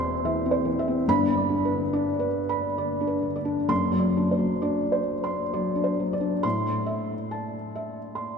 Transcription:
Already playing: E1 E2 E3 C4 C5 E5 C6
0.25 E3 E5
0.46 C4
0.51 C5
0.65 E3
0.79 E5
0.88 C4
1.08 G1 G2 B5
1.30 D3
1.37 D5
1.50 D4
1.65 B4
1.72 D3
1.93 D4 D5
2.19 B4
2.49 B5
2.78 D3 D5
3.01 D4
3.07 B4
3.23 D3
3.36 D5
3.45 D4
3.68 F#1 F#2 C6
3.92 F#3
3.99 D5
4.17 D4
4.31 C5
4.39 F#3
4.62 D4 D5
4.92 C5
5.24 C6
5.53 F#3 D5
5.76 D4
5.84 C5
6.00 F#3
6.13 D5
6.21 D4
6.43 A2 C6
6.86 E5
7.31 A5
7.75 E5
8.15 C6

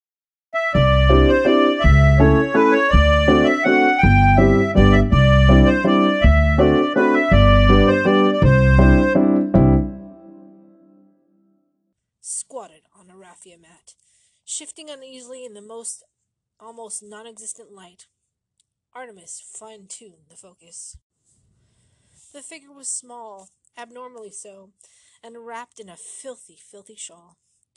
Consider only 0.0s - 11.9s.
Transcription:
0.54 E5
0.74 C2 D5
1.09 C4 D4 E4 G4
1.28 C5
1.45 C4 D4 E4 G4 D5
1.80 E5
1.84 C#2
2.18 A3 C#4 E4 A4 C#5
2.54 A3 C#4 E4 A4 B4
2.72 C#5
2.90 D2 D5
3.28 A3 C4 D4 F#4
3.44 E5
3.64 A3 C4 D4 F#4 F#5
3.98 G5
4.03 G1
4.36 G3 C4 E4 G4 E5
4.75 G1 G3 B3 D4 G4 D5
4.92 E5
5.11 C2 D5
5.49 G3 C4 D4 E4
5.66 C5
5.84 G3 C4 D4 E4 D5
6.21 D2 E5
6.58 A3 C4 D4 F#4 D5
6.95 A3 C4 D4 F#4 B4
7.14 E5
7.31 G1 D5
7.69 G3 B3 D4 G4
7.88 C5
8.04 G3 B3 D4 G4 D5
8.32 D5
8.42 C2 C5
8.78 G3 C4 D4 E4
9.15 G3 C4 D4 E4
9.54 C2 G3 C4 D4 E4

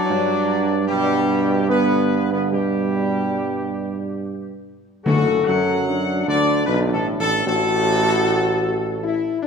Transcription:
Already playing: F#3 D4 D5
0.10 G2
0.88 B2 G3 G4
1.68 D3 B3 B4
2.31 D3 B3 B4
2.51 B2 G3 G4
5.05 F#1 F#2 D3 F#4 A4
5.46 F#2 F#3 F#5
5.88 D4
6.26 D2 D3 D5
6.66 B1 B2 B4
6.92 A1 A2 A4
7.19 A1 A2 A4
7.45 A1 A2 F#4 A4
9.03 E4
9.43 D4

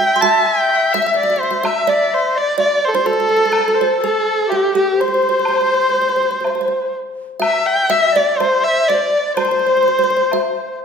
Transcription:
Already playing: E5 G5
0.00 G5
0.16 C6
0.21 A5
0.45 G5
0.69 low woodblock
0.93 E5
1.02 E5
1.07 E5
1.14 D5 E5
1.23 E5
1.30 E5
1.36 E5
1.40 C5 E5
1.51 E5
1.64 E5, high woodblock
1.87 D5
2.14 C5
2.36 D5
2.57 D5, low woodblock
2.85 A4 C5
2.91 D4 C5
2.98 E4 G4
3.05 A4
3.20 A4
3.29 A4
3.37 A4
3.52 A4, high woodblock
3.58 A4
3.68 A4
3.75 C5
3.81 C5
3.97 A4
4.03 A4
4.46 G4, low woodblock
4.52 G4
4.75 G4
4.96 C5
5.00 C5
5.08 C5
5.14 C5
5.23 C5
5.29 C5
5.39 C5
5.45 C5, high woodblock
5.54 C5
5.67 C5
5.74 C5
5.82 C5
5.89 C5
5.96 C5
6.02 C5
6.09 C5
6.16 C5
6.23 C5
6.31 C5
6.41 C5, high woodblock, low woodblock
6.47 C5
6.55 C5
6.61 C5
6.68 C5
7.40 E5, high woodblock
7.66 G5
7.89 E5
8.12 D5
8.37 C5, high woodblock, low woodblock
8.63 E5
8.88 D5
8.94 C5
9.02 D5
9.36 C5, high woodblock
9.45 C5
9.51 C5
9.59 C5
9.67 C5
9.77 C5
9.83 C5
9.88 C5
9.99 C5
10.04 C5
10.10 C5
10.17 C5
10.31 E5, high woodblock, low woodblock

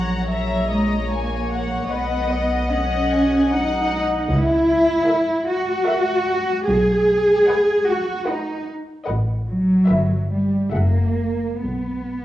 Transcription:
Already playing: A#1 F#3 C#5 F#5 A#5
0.29 C#5 E5 A#5
0.70 G#3 D#5
1.10 A#3 C#5 G#5
1.51 F#5
1.90 B1 B3 B4 D#5 F#5
2.32 D#5
2.71 C#4 D#5 F#5
3.11 G#5
3.50 D#4 D#5 F#5
4.28 C#2 E4
5.07 A#4 E5
5.47 F#4
5.86 A#4 E5
6.65 B1 G#4
7.47 B4 D#5 F#5
7.88 F#4
8.27 D#4 B4 D#5 F#5
9.07 A1 B4 D#5 F#5
9.49 F#3
9.88 G1 B4 E5
10.31 G3
10.73 F#1 A#3 G#4 E5 F#5
11.62 B1 B3

